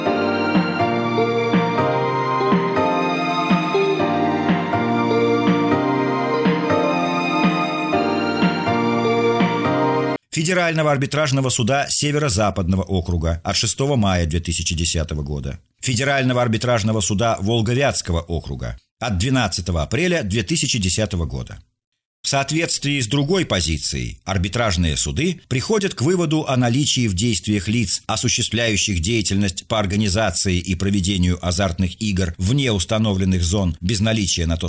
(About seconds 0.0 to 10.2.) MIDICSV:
0, 0, Header, 1, 6, 480
1, 0, Start_track
1, 0, Tempo, 491803
1, 56, Time_signature, 4, 2, 24, 8
1, 9917, End_track
2, 0, Start_track
2, 0, Title_t, "Ambient pad"
2, 0, Program_c, 0, 92
2, 0, Note_on_c, 0, 77, 83
2, 0, Note_on_c, 0, 84, 78
2, 56, Note_on_c, 0, 62, 85
2, 350, Note_off_c, 0, 84, 0
2, 386, Note_on_c, 0, 82, 71
2, 944, Note_on_c, 0, 70, 73
2, 1736, Note_off_c, 0, 62, 0
2, 1739, Note_on_c, 0, 63, 74
2, 2128, Note_off_c, 0, 82, 0
2, 2130, Note_off_c, 0, 77, 0
2, 2174, Note_on_c, 0, 79, 63
2, 2175, Note_on_c, 0, 84, 79
2, 2695, Note_off_c, 0, 70, 0
2, 2957, Note_on_c, 0, 69, 62
2, 3113, Note_on_c, 0, 77, 71
2, 3177, Note_off_c, 0, 79, 0
2, 3892, Note_on_c, 0, 62, 81
2, 3896, Note_off_c, 0, 69, 0
2, 3898, Note_off_c, 0, 63, 0
2, 4190, Note_off_c, 0, 84, 0
2, 4229, Note_on_c, 0, 82, 86
2, 4707, Note_on_c, 0, 70, 80
2, 5574, Note_off_c, 0, 62, 0
2, 5576, Note_on_c, 0, 63, 86
2, 5969, Note_off_c, 0, 77, 0
2, 5970, Note_off_c, 0, 82, 0
2, 5974, Note_on_c, 0, 84, 67
2, 6015, Note_on_c, 0, 79, 83
2, 6538, Note_off_c, 0, 70, 0
2, 6736, Note_on_c, 0, 69, 69
2, 6959, Note_on_c, 0, 77, 67
2, 7017, Note_off_c, 0, 79, 0
2, 7734, Note_on_c, 0, 62, 71
2, 7736, Note_off_c, 0, 63, 0
2, 7737, Note_off_c, 0, 69, 0
2, 7930, Note_on_c, 0, 82, 71
2, 8028, Note_off_c, 0, 84, 0
2, 8892, Note_on_c, 0, 70, 76
2, 9415, Note_off_c, 0, 62, 0
2, 9415, Note_on_c, 0, 63, 85
2, 9808, Note_off_c, 0, 77, 0
2, 9810, Note_off_c, 0, 82, 0
2, 9834, Note_on_c, 0, 79, 75
2, 9855, Note_on_c, 0, 84, 68
2, 9917, Note_off_c, 0, 63, 0
2, 9917, Note_off_c, 0, 70, 0
2, 9917, Note_off_c, 0, 79, 0
2, 9917, Note_off_c, 0, 84, 0
2, 9917, End_track
3, 0, Start_track
3, 0, Title_t, "String section"
3, 0, Program_c, 1, 48
3, 55, Note_on_c, 1, 89, 78
3, 56, Note_on_c, 1, 70, 70
3, 56, Note_on_c, 1, 79, 64
3, 764, Note_off_c, 1, 70, 0
3, 768, Note_off_c, 1, 89, 0
3, 769, Note_off_c, 1, 79, 0
3, 775, Note_on_c, 1, 70, 73
3, 775, Note_on_c, 1, 86, 76
3, 776, Note_on_c, 1, 77, 63
3, 1726, Note_off_c, 1, 77, 0
3, 1726, Note_off_c, 1, 86, 0
3, 1736, Note_on_c, 1, 75, 64
3, 1736, Note_on_c, 1, 84, 79
3, 2676, Note_off_c, 1, 70, 0
3, 2686, Note_off_c, 1, 75, 0
3, 2686, Note_off_c, 1, 84, 0
3, 2694, Note_on_c, 1, 69, 73
3, 2695, Note_on_c, 1, 77, 68
3, 2695, Note_on_c, 1, 87, 83
3, 3883, Note_off_c, 1, 69, 0
3, 3883, Note_off_c, 1, 77, 0
3, 3883, Note_off_c, 1, 87, 0
3, 3896, Note_on_c, 1, 67, 70
3, 3897, Note_on_c, 1, 77, 64
3, 3897, Note_on_c, 1, 82, 77
3, 4605, Note_off_c, 1, 77, 0
3, 4609, Note_off_c, 1, 67, 0
3, 4609, Note_off_c, 1, 82, 0
3, 4616, Note_on_c, 1, 70, 69
3, 4616, Note_on_c, 1, 77, 66
3, 4616, Note_on_c, 1, 86, 79
3, 5562, Note_off_c, 1, 70, 0
3, 5566, Note_off_c, 1, 77, 0
3, 5566, Note_off_c, 1, 86, 0
3, 5574, Note_on_c, 1, 70, 71
3, 5574, Note_on_c, 1, 84, 78
3, 5575, Note_on_c, 1, 75, 66
3, 6525, Note_off_c, 1, 70, 0
3, 6525, Note_off_c, 1, 84, 0
3, 6526, Note_off_c, 1, 75, 0
3, 6535, Note_on_c, 1, 69, 74
3, 6535, Note_on_c, 1, 77, 66
3, 6535, Note_on_c, 1, 87, 83
3, 7723, Note_off_c, 1, 69, 0
3, 7723, Note_off_c, 1, 77, 0
3, 7723, Note_off_c, 1, 87, 0
3, 7735, Note_on_c, 1, 79, 64
3, 7735, Note_on_c, 1, 89, 76
3, 7736, Note_on_c, 1, 70, 70
3, 8444, Note_off_c, 1, 70, 0
3, 8448, Note_off_c, 1, 79, 0
3, 8448, Note_off_c, 1, 89, 0
3, 8455, Note_on_c, 1, 77, 67
3, 8456, Note_on_c, 1, 70, 76
3, 8456, Note_on_c, 1, 86, 81
3, 9406, Note_off_c, 1, 77, 0
3, 9406, Note_off_c, 1, 86, 0
3, 9417, Note_on_c, 1, 75, 66
3, 9417, Note_on_c, 1, 84, 79
3, 9917, Note_off_c, 1, 70, 0
3, 9917, Note_off_c, 1, 75, 0
3, 9917, Note_off_c, 1, 84, 0
3, 9917, End_track
4, 0, Start_track
4, 0, Title_t, "FM electric piano"
4, 0, Program_c, 2, 5
4, 1147, Note_on_c, 2, 70, 86
4, 1628, Note_off_c, 2, 70, 0
4, 2347, Note_on_c, 2, 67, 82
4, 2748, Note_off_c, 2, 67, 0
4, 3654, Note_on_c, 2, 67, 88
4, 3948, Note_off_c, 2, 67, 0
4, 4985, Note_on_c, 2, 70, 87
4, 5467, Note_off_c, 2, 70, 0
4, 6186, Note_on_c, 2, 70, 81
4, 6256, Note_off_c, 2, 70, 0
4, 6295, Note_on_c, 2, 70, 72
4, 6380, Note_off_c, 2, 70, 0
4, 6536, Note_on_c, 2, 74, 80
4, 6621, Note_off_c, 2, 74, 0
4, 6669, Note_on_c, 2, 74, 72
4, 6737, Note_off_c, 2, 74, 0
4, 8829, Note_on_c, 2, 70, 81
4, 9308, Note_off_c, 2, 70, 0
4, 9917, End_track
5, 0, Start_track
5, 0, Title_t, "Upright piano"
5, 0, Program_c, 3, 0
5, 56, Note_on_c, 3, 43, 72
5, 56, Note_on_c, 3, 58, 66
5, 56, Note_on_c, 3, 65, 63
5, 56, Note_on_c, 3, 67, 64
5, 56, Note_on_c, 3, 74, 77
5, 750, Note_off_c, 3, 43, 0
5, 750, Note_off_c, 3, 58, 0
5, 750, Note_off_c, 3, 65, 0
5, 750, Note_off_c, 3, 67, 0
5, 750, Note_off_c, 3, 74, 0
5, 774, Note_on_c, 3, 46, 72
5, 774, Note_on_c, 3, 62, 63
5, 774, Note_on_c, 3, 65, 65
5, 774, Note_on_c, 3, 70, 66
5, 774, Note_on_c, 3, 77, 77
5, 1709, Note_off_c, 3, 46, 0
5, 1709, Note_off_c, 3, 62, 0
5, 1709, Note_off_c, 3, 65, 0
5, 1709, Note_off_c, 3, 70, 0
5, 1709, Note_off_c, 3, 77, 0
5, 1735, Note_on_c, 3, 48, 72
5, 1735, Note_on_c, 3, 60, 68
5, 1735, Note_on_c, 3, 67, 65
5, 1735, Note_on_c, 3, 70, 66
5, 1735, Note_on_c, 3, 75, 80
5, 2669, Note_off_c, 3, 70, 0
5, 2669, Note_off_c, 3, 75, 0
5, 2670, Note_off_c, 3, 48, 0
5, 2670, Note_off_c, 3, 60, 0
5, 2670, Note_off_c, 3, 67, 0
5, 2696, Note_on_c, 3, 53, 72
5, 2696, Note_on_c, 3, 60, 64
5, 2696, Note_on_c, 3, 65, 65
5, 2696, Note_on_c, 3, 69, 67
5, 2696, Note_on_c, 3, 75, 79
5, 3870, Note_off_c, 3, 53, 0
5, 3870, Note_off_c, 3, 60, 0
5, 3870, Note_off_c, 3, 65, 0
5, 3870, Note_off_c, 3, 69, 0
5, 3870, Note_off_c, 3, 75, 0
5, 3896, Note_on_c, 3, 43, 73
5, 3896, Note_on_c, 3, 58, 62
5, 3896, Note_on_c, 3, 65, 65
5, 3896, Note_on_c, 3, 74, 80
5, 3897, Note_on_c, 3, 67, 64
5, 4590, Note_off_c, 3, 43, 0
5, 4590, Note_off_c, 3, 58, 0
5, 4590, Note_off_c, 3, 65, 0
5, 4590, Note_off_c, 3, 67, 0
5, 4590, Note_off_c, 3, 74, 0
5, 4615, Note_on_c, 3, 46, 74
5, 4615, Note_on_c, 3, 62, 66
5, 4615, Note_on_c, 3, 65, 64
5, 4615, Note_on_c, 3, 77, 81
5, 4616, Note_on_c, 3, 70, 67
5, 5549, Note_off_c, 3, 62, 0
5, 5549, Note_off_c, 3, 77, 0
5, 5550, Note_off_c, 3, 46, 0
5, 5550, Note_off_c, 3, 65, 0
5, 5550, Note_off_c, 3, 70, 0
5, 5575, Note_on_c, 3, 48, 72
5, 5575, Note_on_c, 3, 60, 68
5, 5575, Note_on_c, 3, 67, 68
5, 5575, Note_on_c, 3, 70, 67
5, 5576, Note_on_c, 3, 75, 81
5, 6510, Note_off_c, 3, 48, 0
5, 6510, Note_off_c, 3, 60, 0
5, 6510, Note_off_c, 3, 67, 0
5, 6510, Note_off_c, 3, 70, 0
5, 6510, Note_off_c, 3, 75, 0
5, 6536, Note_on_c, 3, 53, 70
5, 6536, Note_on_c, 3, 60, 67
5, 6536, Note_on_c, 3, 65, 66
5, 6536, Note_on_c, 3, 69, 66
5, 6536, Note_on_c, 3, 75, 80
5, 7710, Note_off_c, 3, 53, 0
5, 7710, Note_off_c, 3, 60, 0
5, 7710, Note_off_c, 3, 65, 0
5, 7710, Note_off_c, 3, 69, 0
5, 7710, Note_off_c, 3, 75, 0
5, 7736, Note_on_c, 3, 43, 72
5, 7736, Note_on_c, 3, 58, 65
5, 7736, Note_on_c, 3, 65, 63
5, 7736, Note_on_c, 3, 67, 64
5, 7736, Note_on_c, 3, 74, 79
5, 8430, Note_off_c, 3, 43, 0
5, 8430, Note_off_c, 3, 58, 0
5, 8430, Note_off_c, 3, 65, 0
5, 8430, Note_off_c, 3, 67, 0
5, 8430, Note_off_c, 3, 74, 0
5, 8455, Note_on_c, 3, 46, 71
5, 8455, Note_on_c, 3, 65, 66
5, 8455, Note_on_c, 3, 70, 67
5, 8456, Note_on_c, 3, 62, 65
5, 8456, Note_on_c, 3, 77, 80
5, 9390, Note_off_c, 3, 46, 0
5, 9390, Note_off_c, 3, 62, 0
5, 9390, Note_off_c, 3, 65, 0
5, 9390, Note_off_c, 3, 70, 0
5, 9390, Note_off_c, 3, 77, 0
5, 9415, Note_on_c, 3, 48, 72
5, 9415, Note_on_c, 3, 60, 66
5, 9415, Note_on_c, 3, 67, 66
5, 9415, Note_on_c, 3, 70, 68
5, 9415, Note_on_c, 3, 75, 79
5, 9917, Note_off_c, 3, 48, 0
5, 9917, Note_off_c, 3, 60, 0
5, 9917, Note_off_c, 3, 67, 0
5, 9917, Note_off_c, 3, 70, 0
5, 9917, Note_off_c, 3, 75, 0
5, 9917, End_track
6, 0, Start_track
6, 0, Title_t, "Drums"
6, 535, Note_on_c, 9, 38, 115
6, 633, Note_off_c, 9, 38, 0
6, 1496, Note_on_c, 9, 38, 116
6, 1594, Note_off_c, 9, 38, 0
6, 2457, Note_on_c, 9, 38, 115
6, 2555, Note_off_c, 9, 38, 0
6, 3417, Note_on_c, 9, 38, 117
6, 3515, Note_off_c, 9, 38, 0
6, 4377, Note_on_c, 9, 38, 109
6, 4475, Note_off_c, 9, 38, 0
6, 5338, Note_on_c, 9, 38, 117
6, 5435, Note_off_c, 9, 38, 0
6, 6296, Note_on_c, 9, 38, 106
6, 6394, Note_off_c, 9, 38, 0
6, 7256, Note_on_c, 9, 38, 111
6, 7354, Note_off_c, 9, 38, 0
6, 8217, Note_on_c, 9, 38, 105
6, 8314, Note_off_c, 9, 38, 0
6, 9176, Note_on_c, 9, 38, 105
6, 9274, Note_off_c, 9, 38, 0
6, 9917, End_track
0, 0, End_of_file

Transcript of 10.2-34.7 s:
Федерального арбитражного суда Северо-Западного округа от 6 мая 2010 года, Федерального арбитражного суда Волговятского округа от 12 апреля 2010 года. В соответствии с другой позицией, арбитражные суды приходят к выводу о наличии в действиях лиц, осуществляющих деятельность по организации и проведению азартных игр вне установленных зон без наличия на то